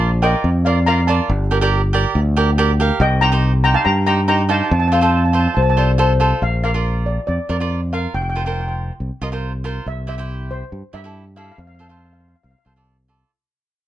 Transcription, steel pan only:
0.00 0.21 F5 medium
0.00 0.25 A5 loud
0.23 0.63 D#5 medium
0.23 0.67 G5 loud
0.65 0.86 D5 medium
0.65 0.87 F5 medium
0.86 0.98 F5 medium
0.86 0.96 A#5 medium
1.07 1.90 D5 medium
1.07 1.89 A5 medium
3.01 3.11 D#5 medium
3.01 3.10 G5 loud
3.21 3.62 G5 medium
3.21 3.63 A#5 loud
3.64 3.69 G5 medium
3.64 3.69 A#5 loud
3.74 3.85 F5 medium
3.74 3.85 A5 loud
3.85 4.05 G5 medium
3.85 4.05 A#5 loud
4.07 4.27 G5 medium
4.07 4.27 A#5 medium
4.28 4.39 G5 medium
4.28 4.38 A#5 loud
4.50 4.57 F5 medium
4.50 4.55 A5 loud
4.57 4.63 A5 medium
4.64 4.71 A5 medium
4.72 4.78 A5 medium
4.80 4.87 A5 medium
4.88 4.93 A5 medium
4.95 5.01 A5 medium
5.02 5.09 A5 medium
5.10 5.16 A5 medium
5.17 5.24 A5 medium
5.25 5.31 A5 medium
5.32 5.38 A5 medium
5.40 5.46 A5 medium
5.47 5.53 A5 medium
5.55 5.61 A5 medium
5.62 5.68 A5 medium
5.70 5.76 A5 medium
5.77 5.84 A5 medium
6.43 6.62 F5 medium
6.64 7.04 F5 medium
7.06 7.26 D5 medium
7.27 7.37 D5 medium
7.50 7.94 D5 medium
7.93 8.13 F5 medium
8.14 8.21 G5 medium
8.22 8.28 G5 medium
8.30 8.36 G5 medium
8.37 8.44 G5 medium
8.45 8.51 G5 medium
8.53 8.59 G5 medium
8.60 8.67 G5 medium
8.68 8.74 G5 medium
9.88 10.08 E5 medium
10.09 10.52 E5 medium
10.51 10.95 C5 medium
10.94 11.38 E5 medium
11.37 11.43 F5 medium
11.44 11.50 F5 medium
11.52 11.58 F5 medium
11.59 11.66 F5 medium
11.67 11.74 F5 medium
11.75 11.81 F5 medium
11.82 11.87 F5 medium
11.89 11.96 F5 soft
11.97 12.04 F5 medium
12.05 12.12 F5 medium
12.13 12.19 F5 medium
12.21 12.27 F5 soft
12.28 12.35 F5 medium
12.36 12.42 F5 soft
12.43 12.50 F5 medium
12.51 12.57 F5 medium
12.59 12.65 F5 medium
12.66 12.72 F5 medium

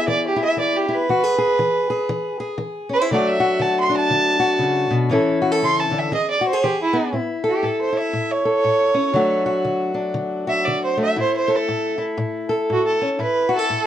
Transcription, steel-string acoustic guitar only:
0.00 1.06 B3 medium
0.00 0.35 E4 medium
0.00 1.06 G#4 medium
0.08 0.54 E3 medium
0.36 0.87 E4 medium
0.57 1.04 E3 medium
0.89 1.06 E4 medium
1.09 1.55 E3 medium
1.09 1.24 F#4 medium
1.24 1.37 G#4 medium
1.38 1.89 G#4 medium
1.59 2.05 E3 medium
1.90 2.39 G#4 medium
2.09 2.56 E3 medium
2.40 3.08 G#4 medium
2.58 3.05 E3 medium
2.89 3.01 C#4 medium
3.01 3.11 E4 medium
3.11 3.57 D3 medium
3.11 5.10 F#3 medium
3.11 5.11 A3 medium
3.11 3.88 D4 medium
3.11 3.39 F#4 medium
3.40 4.39 F#4 medium
3.59 4.06 D3 medium
3.90 5.08 D4 medium
4.10 4.57 D3 medium
4.40 5.11 F#4 medium
4.59 4.90 C#3 medium
4.91 5.11 B2 medium
5.10 5.57 A2 medium
5.10 6.10 E3 medium
5.10 6.10 C#4 medium
5.10 6.10 E4 medium
5.10 5.41 A4 medium
5.42 5.52 F#4 medium
5.52 6.12 A4 medium
5.62 5.91 C#3 medium
5.91 6.12 D3 medium
6.12 6.58 E3 medium
6.12 6.41 G#4 medium
6.41 6.53 F#4 medium
6.53 7.13 G#4 medium
6.64 7.10 E3 medium
6.93 7.11 B3 medium
7.13 7.59 A2 medium
7.13 7.91 E4 medium
7.44 8.44 A4 medium
7.63 8.10 A2 medium
7.92 9.12 E4 medium
8.13 8.60 A2 medium
8.45 9.15 A4 medium
8.64 9.11 A2 medium
8.94 9.12 C#4 medium
9.13 9.61 D3 medium
9.13 11.14 F#3 medium
9.13 10.97 A3 medium
9.13 9.93 D4 medium
9.13 9.45 F#4 medium
9.46 10.46 F#4 medium
9.64 10.12 D3 medium
9.94 11.14 D4 medium
10.14 10.62 D3 medium
10.47 11.18 F#4 medium
10.67 11.14 D3 medium
10.97 13.01 A3 medium
11.16 11.63 A2 medium
11.16 11.98 E4 medium
11.48 12.49 A4 medium
11.69 12.15 A2 medium
11.98 13.17 E4 medium
12.18 12.65 A2 medium
12.49 13.48 A4 medium
12.70 13.16 A2 medium
13.02 13.18 C#4 medium
13.19 13.66 A2 medium
13.19 13.86 E4 medium
13.49 13.59 F#4 medium
13.59 13.86 A4 medium
13.70 13.86 A2 medium

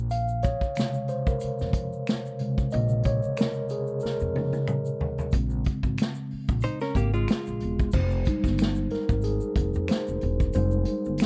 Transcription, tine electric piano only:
0.11 0.26 F5 loud
0.43 1.11 C#5 loud
0.77 1.22 C3 medium
0.77 1.21 C#3 medium
0.77 1.21 G#3 soft
1.09 1.25 C5 medium
1.27 2.36 A#4 medium
2.40 3.34 C3 medium
2.40 3.33 C#3 medium
2.40 3.34 G#3 medium
2.72 3.06 D#5 loud
3.05 3.35 C#5 loud
3.39 3.71 A#4 medium
3.71 3.85 G#4 medium
4.03 4.96 A#4 medium
5.34 5.78 C#3 medium
5.34 5.78 G#3 soft
5.34 5.78 C4 soft
7.93 8.87 C5 medium
8.27 8.71 G3 medium
8.27 8.71 G#3 medium
8.27 8.72 D#4 medium
8.91 9.25 A#4 medium
9.24 9.85 G#4 medium
9.89 10.36 C5 medium
10.55 10.99 G3 medium
10.55 11.00 G#3 soft
10.55 11.00 D#4 medium
10.55 11.26 C5 medium

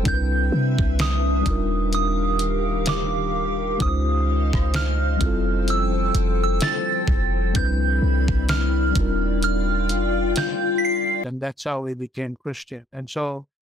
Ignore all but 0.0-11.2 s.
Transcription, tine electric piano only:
0.03 1.40 G3 medium
0.03 1.45 C4 medium
0.03 1.42 D4 medium
0.03 1.46 E4 medium
0.07 0.14 A#4 medium
0.14 1.50 B4 medium
1.41 3.74 G3 medium
1.41 3.75 D4 medium
1.45 3.76 D#4 medium
1.45 3.77 F4 medium
1.51 3.79 A#4 medium
3.78 5.20 G#3 medium
3.78 5.20 C#4 medium
3.78 5.21 D#4 medium
3.78 3.88 E4 medium
3.83 5.22 C5 medium
3.88 5.22 F4 medium
5.16 7.49 G3 medium
5.16 7.50 C4 medium
5.21 7.51 E4 medium
5.21 7.53 F4 medium
5.26 7.54 A4 medium
7.53 8.90 G3 medium
7.53 8.95 C4 medium
7.53 8.92 D4 medium
7.57 8.96 E4 medium
7.57 8.97 B4 medium
8.91 11.24 G3 medium
8.91 11.24 D4 medium
8.96 11.24 D#4 medium
8.96 11.24 F4 medium
9.01 11.24 A#4 medium

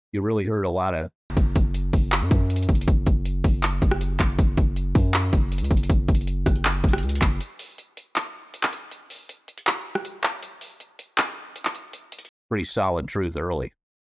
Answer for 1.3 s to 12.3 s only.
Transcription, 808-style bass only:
1.37 1.55 F#1 loud
1.56 1.92 F#1 loud
1.93 2.23 F#1 loud
2.22 2.31 F#2 loud
2.31 2.67 F#2 loud
2.69 2.87 F#1 loud
2.88 3.06 F#1 loud
3.07 3.43 F#1 loud
3.44 3.81 F#1 loud
3.82 4.18 F#1 loud
4.20 4.38 F#1 loud
4.39 4.57 F#1 loud
4.57 4.94 F#1 loud
4.95 5.31 F#2 loud
5.33 5.63 F#1 loud
5.61 5.70 C#2 loud
5.71 5.89 F#1 loud
5.90 6.08 F#1 loud
6.09 6.45 F#1 loud
6.46 6.82 F#1 loud
6.84 7.04 F#1 loud
7.03 7.21 C#2 medium
7.22 7.40 F#1 loud

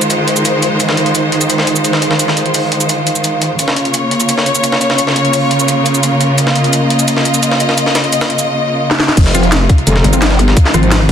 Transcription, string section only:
0.00 3.55 D#3 medium
0.00 3.55 G#3 medium
0.00 3.55 F4 medium
0.00 3.55 C5 medium
3.59 9.13 C#3 medium
3.59 9.13 A#3 medium
3.59 9.13 F4 medium
3.59 6.35 C#5 medium
6.38 9.14 D#5 medium
9.17 11.12 C3 medium
9.17 11.12 G#3 medium
9.17 11.12 D#4 medium
9.17 11.12 F4 medium

